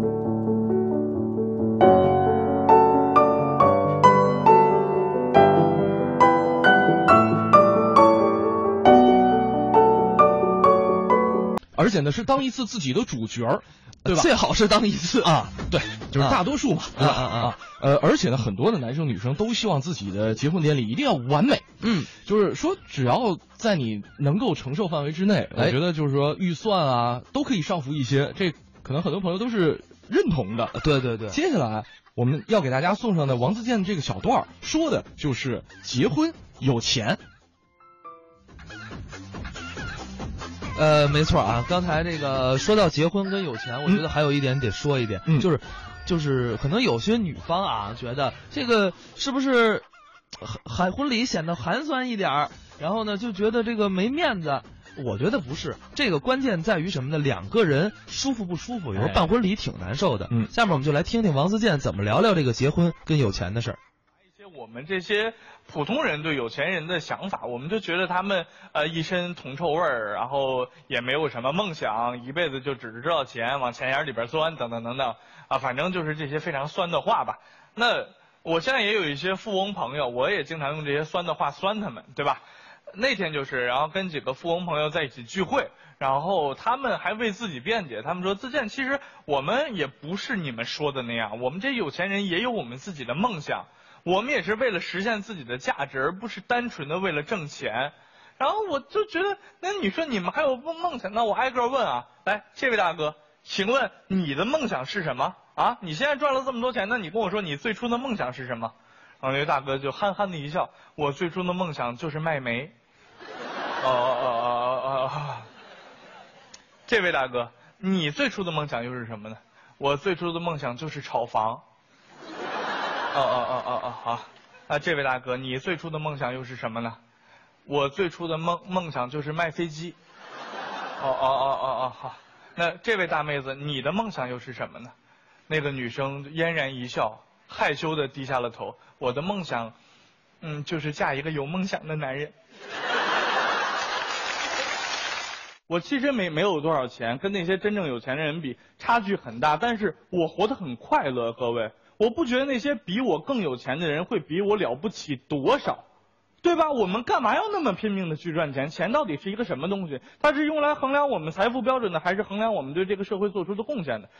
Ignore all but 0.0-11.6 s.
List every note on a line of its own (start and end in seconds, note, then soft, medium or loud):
0.00 1.79 D2 medium
0.00 0.25 A2 soft
0.00 0.03 A3 soft
0.00 0.39 A3 medium
0.00 0.91 D4 medium
0.00 0.70 F#4 medium
0.00 1.79 A4 medium
0.00 1.79 F#5 medium
0.00 1.82 A5 medium
0.25 0.61 A2 medium
0.47 0.84 A3 medium
0.70 1.07 F#4 medium
0.91 1.28 D4 medium
1.15 1.51 A2 medium
1.37 1.73 A3 soft
1.59 1.82 A2 medium
1.81 3.57 F#1 medium
1.81 3.58 F#2 medium
1.81 2.67 F#4 medium
1.81 2.67 C#5 medium
1.81 2.68 F#5 medium
2.03 2.39 C#3 medium
2.26 2.62 A3 medium
2.47 2.84 C#4 medium
2.69 3.07 F#4 medium
2.69 3.13 A4 medium
2.69 3.13 F#5 medium
2.69 3.16 A5 medium
2.94 3.30 C#4 medium
3.16 3.53 A3 medium
3.16 3.59 D5 medium
3.16 3.61 D6 loud
3.39 3.62 C#3 soft
3.60 5.32 G2 medium
3.60 4.02 C#5 medium
3.60 4.05 C#6 medium
3.84 4.19 D3 medium
4.04 4.41 G3 medium
4.04 4.46 B4 medium
4.04 4.48 B5 loud
4.27 4.62 B3 medium
4.46 4.83 F#4 medium
4.46 5.31 A4 medium
4.46 5.35 A5 loud
4.71 5.06 G4 medium
4.92 5.27 F#4 medium
5.14 5.36 B3 medium
5.34 7.07 G1 medium
5.34 7.08 G2 medium
5.34 6.19 G4 medium
5.34 6.19 E5 medium
5.34 6.20 G5 loud
5.57 5.92 E3 medium
5.79 6.14 G3 medium
6.00 6.36 B3 medium
6.20 6.58 E4 medium
6.20 6.64 B4 medium
6.20 6.64 G5 medium
6.20 6.66 B5 loud
6.45 6.80 B3 medium
6.64 7.02 G3 medium
6.64 7.08 F#5 medium
6.64 7.10 F#6 loud
6.88 7.11 E3 medium
7.08 8.83 A2 medium
7.08 7.52 E5 medium
7.08 7.51 C#6 medium
7.08 7.54 E6 loud
7.32 7.68 E3 medium
7.53 7.91 G3 medium
7.53 7.96 D5 medium
7.53 7.99 D6 loud
7.76 8.12 A3 medium
7.96 8.34 E4 medium
7.96 8.83 C#5 medium
7.96 8.83 A5 medium
7.96 8.86 C#6 loud
8.20 8.56 G4 medium
8.43 8.79 A4 medium
8.64 8.87 G4 medium
8.85 11.58 B1 medium
8.85 11.58 B2 medium
8.85 9.72 F#4 medium
8.85 9.72 D5 medium
8.85 9.73 F#5 loud
9.08 9.45 F#3 medium
9.32 9.67 A3 medium
9.53 9.89 D4 medium
9.74 10.12 A3 medium
9.74 10.17 A4 medium
9.74 10.17 F#5 medium
9.74 10.20 A5 medium
9.98 10.35 F#3 medium
10.19 10.57 A3 soft
10.19 10.63 D5 medium
10.19 10.65 D6 medium
10.43 10.80 F#3 soft
10.64 11.03 A3 medium
10.64 11.08 C#5 medium
10.64 11.11 C#6 loud
10.89 11.26 F#3 soft
11.10 11.50 A3 soft
11.10 11.56 B4 medium
11.10 11.58 B5 medium
11.34 11.58 F#3 soft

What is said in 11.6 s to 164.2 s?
而且呢是当一次自己的主角儿，对吧？最好是当一次啊，对，就是大多数嘛，对吧？啊啊啊呃，而且呢，很多的男生女生都希望自己的结婚典礼一定要完美，嗯，就是说只要在你能够承受范围之内，我哎觉得就是说预算啊都可以上浮一些，这可能很多朋友都是认同的。对对对。接下来我们要给大家送上的王自健这个小段儿，说的就是结婚有钱。呃，没错啊，刚才这个说到结婚跟有钱，我觉得还有一点得说一点，嗯就是，就是可能有些女方啊觉得这个是不是喊婚礼显得寒酸一点儿，然后呢就觉得这个没面子。我觉得不是，这个关键在于什么呢？两个人舒服不舒服？有时候哎办婚礼挺难受的。嗯下面我们就来听听王自健怎么聊聊这个结婚跟有钱的事儿。我们这些普通人对有钱人的想法，我们就觉得他们呃一身铜臭味儿，然后也没有什么梦想，一辈子就只知道钱往钱眼里边钻，等等等等啊， 反正就是这些非常酸的话吧。那我现在也有一些富翁朋友，我也经常用这些酸的话酸他们，对吧？那天就是，然后跟几个富翁朋友在一起聚会，然后他们还为自己辩解，他们说自健，其实我们也不是你们说的那样，我们这有钱人也有我们自己的梦想，我们也是为了实现自己的价值，而不是单纯的为了挣钱。然后我就觉得，那你说你们还有梦梦想，那我挨个问啊，来，这位大哥，请问你的梦想是什么啊？你现在赚了这么多钱，那你跟我说你最初的梦想是什么？然后那位大哥就憨憨的一笑，我最初的梦想就是卖煤。哦哦哦哦哦哦！这位大哥，你最初的梦想又是什么呢？我最初的梦想就是炒房。哦哦哦哦哦，好。那，这位大哥，你最初的梦想又是什么呢？我最初的梦梦想就是卖飞机。哦哦哦哦哦，好。那这位大妹子，你的梦想又是什么呢？那个女生嫣然一笑，害羞的低下了头。我的梦想，嗯，就是嫁一个有梦想的男人。我其实没没有多少钱，跟那些真正有钱的人比，差距很大。但是我活得很快乐，各位，我不觉得那些比我更有钱的人会比我了不起多少，对吧？我们干嘛要那么拼命的去赚钱？钱到底是一个什么东西？它是用来衡量我们财富标准的，还是衡量我们对这个社会做出的贡献的？